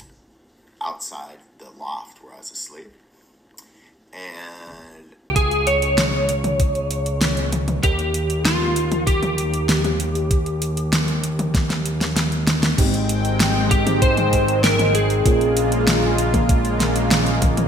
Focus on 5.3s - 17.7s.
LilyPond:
<<
  \new Staff \with { instrumentName = "Lead electric guitar" } { \time 4/4 \key ees \mixolydian \tempo 4 = 97 aes'8 des''2. r8 | g'4 f'4 g'2~ | g'2. r4 | r4. g'8 c''4 bes'8 aes'8~ |
aes'4. r2 r8 | }
  \new Staff \with { instrumentName = "FM electric piano" } { \time 4/4 \key ees \mixolydian r1 | r1 | r1 | <aes c' ees' g'>4.~ <aes c' ees' g'>16 <aes c' ees' aes'>2~ <aes c' ees' aes'>16 |
<bes des' f' aes'>4.~ <bes des' f' aes'>16 <bes des' f' bes'>2~ <bes des' f' bes'>16 | }
  \new Staff \with { instrumentName = "Analog synth pad" } { \time 4/4 \key ees \mixolydian r1 | r1 | r1 | <ees aes c' g''>1 |
<des aes bes f'>1 | }
  \new Staff \with { instrumentName = "Analog synth bass" } { \clef bass \time 4/4 \key ees \mixolydian des,1 | ees,1~ | ees,1 | aes,,1 |
bes,,1 | }
  \new DrumStaff \with { instrumentName = "Drums" } \drummode { \time 4/4 <hh bd>16 hh16 hh16 hh16 <hh sn>8 hh16 <hh toml>16 <hh bd>16 hh16 hh16 hh16 <hh sn>16 hh16 <hh toml>16 <hh toml>16 | <hh bd>16 hh16 hh16 hh16 <hh sn>8 hh16 <hh toml>16 <hh bd>16 <hh toml>16 hh16 hh16 <hh sn>16 <hh toml>16 hh16 hh16 | <hh bd>16 hh16 hh16 hh16 <hh sn>16 hh16 hh16 <hh toml>16 <hh bd sn>16 <hh sn>16 hh16 <hh sn>16 <hh sn>16 hh16 <hh sn toml>16 <hh sn toml>16 | <cymc hh bd>16 hh16 hh16 hh16 <hh sn>8 <hh bd>16 <hh toml>16 <hh bd>16 <hh toml>16 <hh bd>16 hh16 <hh sn>16 <hh toml>16 hh16 hh16 |
<hh bd>16 hh16 hh16 hh16 <hh sn>8 hh16 <hh bd toml>16 <hh bd>16 hh16 <hh sn>16 hh16 <hh sn>16 hh16 <hh bd toml>16 <hh toml>16 | }
>>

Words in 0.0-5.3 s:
outside the loft where I was asleep. And